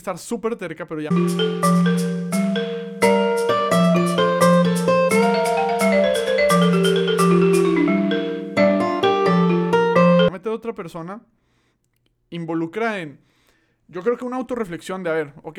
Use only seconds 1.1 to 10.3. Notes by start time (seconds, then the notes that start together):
Already playing: F3 G4
1.16 F4
1.28 shaker
1.39 A4
1.63 F3, shaker
1.75 shaker
1.86 A#4
1.98 shaker
2.32 G3, shaker
2.56 A#4
3.02 G3 A#4 D5, shaker
3.37 shaker
3.49 A#4 D5
3.71 F3 E5, shaker
3.84 shaker
3.95 F4 D5
4.07 shaker
4.18 A4 C5
4.41 F3 C5, shaker
4.53 shaker
4.65 A4 A#4
4.76 shaker
4.88 C5
5.10 G3 A#4, shaker
5.22 F5, shaker
5.34 E5
5.45 F5, shaker
5.57 G5
5.69 F5
5.80 G3 E5, shaker
5.92 D5
5.99 A4
6.04 C5
6.15 A#4, shaker
6.26 C5, shaker
6.38 D5
6.50 F3 A#4, shaker
6.61 A4, shaker
6.73 G4, shaker
6.84 A4, shaker
6.96 A#4
7.08 A4
7.19 F3 G4, shaker
7.31 F4
7.42 G4
7.53 F4, shaker
7.65 E4
7.76 D4
7.88 G3
8.11 A#4
8.57 G3 D4 D5
8.80 F4
9.03 G4 A#4
9.26 F3 A4
9.49 F4
9.73 A#4
9.96 F3 C5
10.19 A4